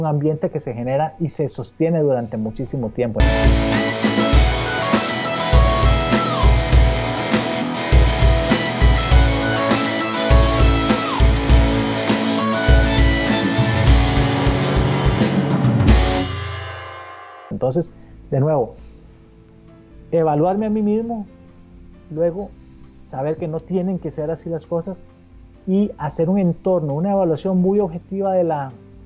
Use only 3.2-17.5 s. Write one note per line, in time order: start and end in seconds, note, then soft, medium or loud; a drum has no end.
3.20 3.42 A5 loud
3.26 3.44 C#4 medium
3.26 3.47 E4 medium
3.31 3.43 A3 medium
3.43 3.72 E3 medium
3.43 3.72 A3 medium
3.43 3.73 C#4 medium
3.43 kick medium
3.47 3.75 E4 medium
3.71 4.17 A2 loud
3.71 4.03 E3 medium
3.71 3.90 A3 loud
3.71 3.89 C#4 loud
3.71 3.87 B5 loud
3.71 snare medium
3.71 clap loud
3.76 3.88 E4 loud
3.88 4.03 A3 medium
3.88 4.04 C#4 medium
3.88 4.06 E4 medium
4.03 4.34 E3 medium
4.03 4.20 A3 medium
4.03 4.19 C#4 medium
4.03 4.17 E4 medium
4.03 4.18 B5 loud
4.03 snare loud
4.18 4.32 C#4 medium
4.18 4.36 E4 medium
4.18 4.36 E5 loud
4.18 snare loud
4.22 4.33 A3 medium
4.33 4.91 E2 loud
4.33 4.91 B2 loud
4.33 4.81 E3 medium
4.33 4.81 G#3 loud
4.33 4.80 B3 loud
4.33 4.49 F#5 medium
4.33 kick loud
4.33 splash medium
4.33 crash medium
4.37 4.78 E4 loud
4.52 4.65 C#6 medium
4.66 4.79 F#5 medium
4.78 4.92 E3 medium
4.78 4.94 G#3 medium
4.78 4.94 B3 medium
4.78 4.95 E4 medium
4.82 4.95 C#5 medium
4.91 6.09 E2 medium
4.91 5.38 B2 loud
4.91 5.09 E3 medium
4.91 5.08 G#3 loud
4.91 5.08 B3 loud
4.91 snare loud
4.91 clap loud
4.91 crash medium
4.95 5.05 E4 loud
4.95 5.10 E5 loud
5.06 5.21 E3 medium
5.06 5.21 G#3 medium
5.06 5.22 B3 medium
5.06 5.22 E4 medium
5.06 5.23 B5 loud
5.22 5.39 E5 loud
5.22 muted overdriven electric guitar stroke medium
5.35 5.66 G#3 medium
5.35 5.65 B3 medium
5.35 5.64 E4 medium
5.39 5.67 E3 medium
5.39 5.53 B4 medium
5.53 5.83 C#5 loud
5.53 kick loud
5.53 crash medium
5.64 5.78 E3 medium
5.64 5.79 G#3 medium
5.64 5.79 B3 medium
5.64 5.81 E4 medium
5.78 6.12 E3 medium
5.78 6.11 G#3 medium
5.78 6.11 B3 medium
5.78 6.12 E4 medium
5.83 6.42 E5 loud
5.83 kick medium
6.10 6.56 E2 loud
6.10 6.56 B2 loud
6.10 6.28 E3 loud
6.10 6.27 G#3 loud
6.10 6.25 B3 loud
6.10 6.24 E4 loud
6.10 snare loud
6.10 clap loud
6.10 crash medium
6.24 6.41 G#3 medium
6.24 6.42 B3 medium
6.24 6.44 E4 medium
6.28 6.39 E3 medium
6.40 6.59 E3 medium
6.40 6.57 G#3 medium
6.40 6.56 B3 medium
6.40 kick medium
6.44 6.56 E4 medium
6.56 6.70 E3 medium
6.56 6.70 G#3 medium
6.56 6.71 B3 medium
6.56 6.73 E4 medium
6.69 7.29 E2 medium
6.69 7.31 B2 loud
6.69 7.19 E3 loud
6.69 7.17 G#3 loud
6.69 7.15 B3 loud
6.69 7.15 E4 loud
6.69 kick loud
6.69 crash medium
7.15 7.32 G#3 medium
7.15 7.32 B3 medium
7.15 7.33 E4 medium
7.20 7.32 E3 medium
7.30 7.76 E2 medium
7.30 7.77 B2 loud
7.30 7.46 E3 loud
7.30 7.45 G#3 loud
7.30 7.44 B3 loud
7.30 7.42 E4 loud
7.30 snare loud
7.30 clap loud
7.30 crash medium
7.43 7.60 E3 medium
7.43 7.60 G#3 medium
7.43 7.59 B3 medium
7.43 7.61 E4 medium
7.60 muted overdriven electric guitar stroke medium
7.74 8.05 G#3 medium
7.74 8.05 B3 medium
7.74 8.04 E4 medium
7.78 8.07 E3 medium
7.92 kick loud
7.92 crash medium
8.04 8.18 E3 medium
8.04 8.19 G#3 medium
8.04 8.20 B3 medium
8.04 8.22 E4 medium
8.18 8.51 E3 medium
8.18 8.51 G#3 medium
8.18 8.52 B3 medium
8.18 kick medium
8.23 8.53 E4 medium
8.49 8.95 E2 loud
8.49 8.95 B2 loud
8.49 8.67 E3 loud
8.49 8.66 G#3 loud
8.49 8.64 B3 loud
8.49 8.63 E4 loud
8.49 8.65 B5 loud
8.49 snare loud
8.49 clap loud
8.49 crash medium
8.64 8.79 G#3 medium
8.64 8.79 B3 medium
8.64 8.81 E4 medium
8.68 8.78 E3 medium
8.79 8.95 E3 medium
8.79 8.93 G#3 medium
8.79 8.92 B3 medium
8.79 8.92 E4 medium
8.79 8.95 B5 loud
8.79 kick loud
8.92 9.08 E3 medium
8.92 9.09 G#3 medium
8.92 9.08 B3 medium
8.92 9.11 E4 medium
8.98 9.12 E5 loud
9.07 9.69 A2 loud
9.07 9.69 E3 loud
9.07 9.57 A3 loud
9.07 9.55 C#4 loud
9.07 kick loud
9.12 9.53 E4 loud
9.12 9.26 F#5 loud
9.12 crash medium
9.28 9.41 C#6 medium
9.42 9.56 F#5 medium
9.54 9.71 A3 medium
9.54 9.72 C#4 medium
9.54 9.72 E4 medium
9.54 9.70 C#5 loud
9.69 10.88 A2 loud
9.69 9.99 E3 loud
9.69 9.88 A3 loud
9.69 9.87 C#4 loud
9.69 9.85 E4 loud
9.69 9.86 E5 loud
9.69 snare loud
9.69 clap loud
9.69 crash medium
9.85 9.99 A3 medium
9.85 10.00 C#4 medium
9.85 10.01 E4 medium
9.85 10.00 B5 medium
9.99 10.15 E5 loud
9.99 muted overdriven electric guitar stroke medium
10.14 10.45 C#4 medium
10.14 10.41 E4 medium
10.14 10.29 B4 loud
10.18 10.47 A3 medium
10.31 10.59 C#5 medium
10.31 kick loud
10.31 crash medium
10.43 10.62 C#4 medium
10.43 10.62 E4 medium
10.47 10.60 A3 medium
10.59 10.89 E3 medium
10.59 10.90 A3 medium
10.59 10.90 C#4 medium
10.59 11.18 E5 loud
10.59 kick medium
10.64 10.91 E4 medium
10.88 11.34 A2 loud
10.88 11.15 E3 loud
10.88 11.07 A3 loud
10.88 11.05 C#4 loud
10.88 snare loud
10.88 clap loud
10.88 crash medium
10.92 11.01 E4 loud
11.02 11.19 C#4 medium
11.02 11.19 E4 medium
11.07 11.18 A3 medium
11.16 11.48 E3 medium
11.16 11.35 A3 medium
11.16 11.33 C#4 medium
11.16 11.30 E4 medium
11.16 kick medium
11.32 11.50 C#4 medium
11.32 11.51 E4 medium
11.36 11.48 A3 medium
11.48 12.06 A2 medium
11.48 12.07 E3 loud
11.48 11.95 A3 loud
11.48 11.92 C#4 medium
11.48 kick loud
11.48 crash medium
11.52 11.90 E4 loud
11.92 12.09 C#4 medium
11.92 12.09 E4 medium
11.96 12.08 A3 medium
12.07 12.53 A2 loud
12.07 12.38 E3 loud
12.07 12.25 A3 loud
12.07 12.23 C#4 loud
12.07 12.21 E4 loud
12.07 snare loud
12.07 clap loud
12.07 crash medium
12.23 12.37 A3 medium
12.23 12.38 C#4 medium
12.23 12.38 E4 medium
12.38 12.53 C#5 loud
12.38 muted overdriven electric guitar stroke medium
12.53 12.83 A3 medium
12.53 12.82 C#4 medium
12.53 12.80 E4 medium
12.53 12.83 F#5 loud
12.68 kick loud
12.68 crash medium
12.81 12.95 A3 medium
12.81 12.97 C#4 medium
12.81 12.98 E4 medium
12.86 12.99 A5 loud
12.95 13.24 E3 medium
12.95 13.25 A3 medium
12.95 13.26 C#4 medium
12.95 13.28 E4 medium
12.95 13.27 B5 medium
12.95 kick medium
13.25 13.71 A2 loud
13.25 13.52 E3 loud
13.25 13.43 A3 loud
13.25 13.41 C#4 loud
13.25 13.85 A5 loud
13.25 clap loud
13.29 13.38 E4 loud
13.29 snare medium
13.40 13.55 C#4 medium
13.40 13.56 E4 medium
13.40 high tom medium
13.44 13.54 A3 medium
13.53 13.83 E3 medium
13.53 13.72 A3 medium
13.53 13.69 C#4 medium
13.53 13.67 E4 medium
13.58 mid tom loud
13.68 13.84 C#4 medium
13.68 13.83 E4 medium
13.73 13.84 A3 medium
13.73 floor tom medium
13.83 15.86 F#2 medium
13.83 15.87 C#3 loud
13.83 15.89 F#3 loud
13.83 15.88 A3 loud
13.83 15.90 C#4 loud
13.83 15.90 F#4 loud
13.87 kick loud
13.87 clap medium
13.87 crash loud
14.17 kick medium
14.17 crash soft
14.33 crash medium
14.47 kick medium
14.47 crash medium
14.62 crash medium
14.76 kick medium
14.76 crash medium
14.92 crash medium
15.06 kick medium
15.06 crash medium
15.21 snare loud
15.36 high tom medium
15.50 mid tom loud
15.64 mid tom loud
15.80 floor tom loud
15.87 16.15 F#2 loud
15.87 16.15 C#3 loud
15.87 16.16 F#3 loud
15.87 16.15 A3 loud
15.87 16.16 C#4 loud
15.87 16.17 F#4 loud
15.87 kick loud
15.87 snare loud
15.87 crash loud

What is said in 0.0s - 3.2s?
un ambiente que se genera y se sostiene durante muchísimo tiempo.